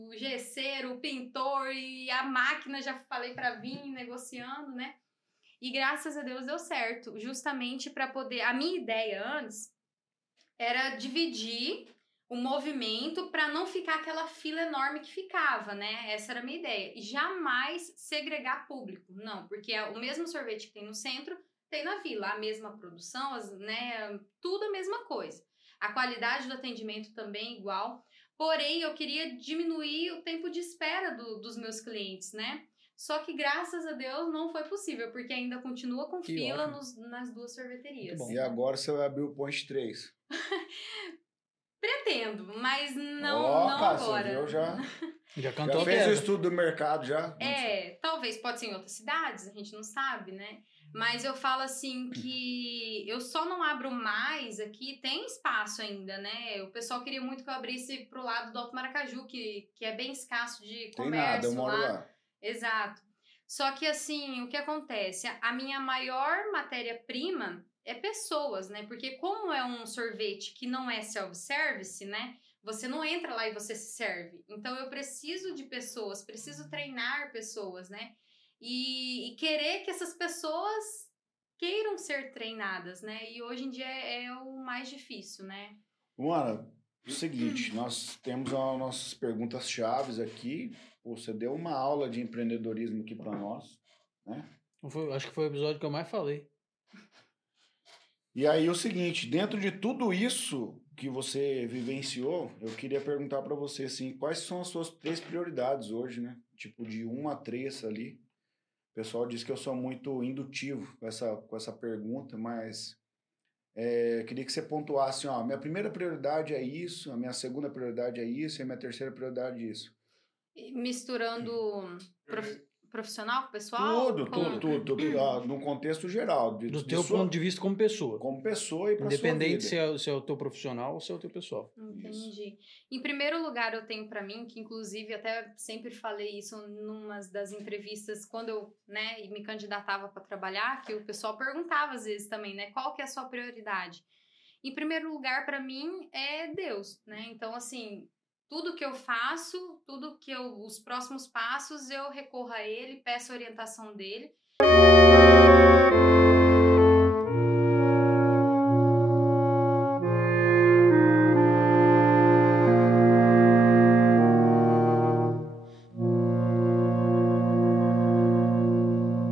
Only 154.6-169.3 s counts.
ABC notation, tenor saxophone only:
X:1
M:6/8
L:1/8
Q:3/8=43
K:Bbm
V:1 name="Tenor saxophone"
z C2 =A, A,2 | z D3 D2 | F,6- | F,3 E,2 z |
F,6 |]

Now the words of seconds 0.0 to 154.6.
O gesseiro, o pintor e a máquina, já falei pra vir negociando, né? E graças a Deus deu certo, justamente para poder. A minha ideia antes era dividir o movimento para não ficar aquela fila enorme que ficava, né? Essa era a minha ideia. E jamais segregar público, não, porque é o mesmo sorvete que tem no centro tem na vila, a mesma produção, as, né? Tudo a mesma coisa. A qualidade do atendimento também igual. Porém, eu queria diminuir o tempo de espera do- dos meus clientes, né? Só que graças a Deus não foi possível, porque ainda continua com Que fila nos- nas duas sorveterias. E agora você vai abrir o Point 3. Pretendo, mas não, Ó, não cara, agora. viu, já, Já já cantou a fez o estudo do mercado já? É, talvez pode ser em outras cidades, a gente não sabe, né? Mas eu falo assim que eu só não abro mais aqui, tem espaço ainda, né? O pessoal queria muito que eu abrisse pro lado do Alto Maracaju, que, que é bem escasso de Tem comércio nada, eu moro lá. lá. Exato. Só que assim, o que acontece? A minha maior matéria-prima é pessoas, né? Porque como é um sorvete que não é self-service, né? Você não entra lá e você se serve. Então eu preciso de pessoas, preciso treinar pessoas, né? E, e querer que essas pessoas queiram ser treinadas, né? E hoje em dia é, é o mais difícil, né? Luana, o seguinte, nós temos as nossas perguntas chaves aqui. Você deu uma aula de empreendedorismo aqui para nós, né? Foi- acho que foi o episódio que eu mais falei. E aí o seguinte, dentro de tudo isso que você vivenciou, eu queria perguntar para você assim, quais são as suas três prioridades hoje, né? Tipo de uma a três ali. O pessoal diz que eu sou muito indutivo com essa, com essa pergunta, mas é, queria que você pontuasse, ó, minha primeira prioridade é isso, a minha segunda prioridade é isso, e a minha terceira prioridade é isso. Misturando prof- profissional pessoal? Tudo, com- tudo, tudo, tudo, ah, no contexto geral. De, Do de teu sua- ponto de vista como pessoa. como pessoa e para sua Independente vida. se é, se é o teu profissional ou se é o teu pessoal. Entendi. Em primeiro lugar, eu tenho pra mim, que inclusive até sempre falei isso numa das entrevistas, quando eu né, me candidatava para trabalhar, que o pessoal perguntava às vezes também, né? Qual que é a sua prioridade? Em primeiro lugar, pra mim, é Deus, né? Então, assim, tudo que eu faço, tudo que eu. Os próximos passos, eu recorro a Ele, peço a orientação dele.